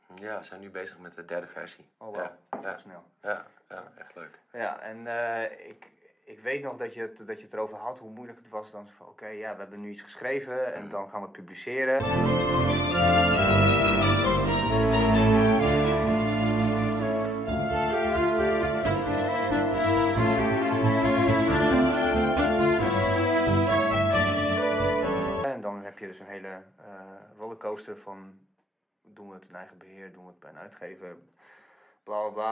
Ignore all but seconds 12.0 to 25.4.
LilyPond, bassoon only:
\new Staff \with { instrumentName = "Bassoon" } { \time 3/4 \key d \minor \tempo 4 = 135 f2 f4 | g2~ g8 r8 | a4 a4 a4 | a2 a8 r8 |
a2. | bes2. | a2.~ | a2. |
\key d \major b2 a4~ | a2 g4 | }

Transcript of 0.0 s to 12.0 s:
Ja, we zijn nu bezig met de derde versie. Oh wow, Ja, dat ja, gaat snel. ja, ja, echt leuk. Ja, en eh, ik, ik weet nog dat je, het, dat je het erover had, hoe moeilijk het was. Dan van, oké, ja, we hebben nu iets geschreven en dan gaan we het publiceren.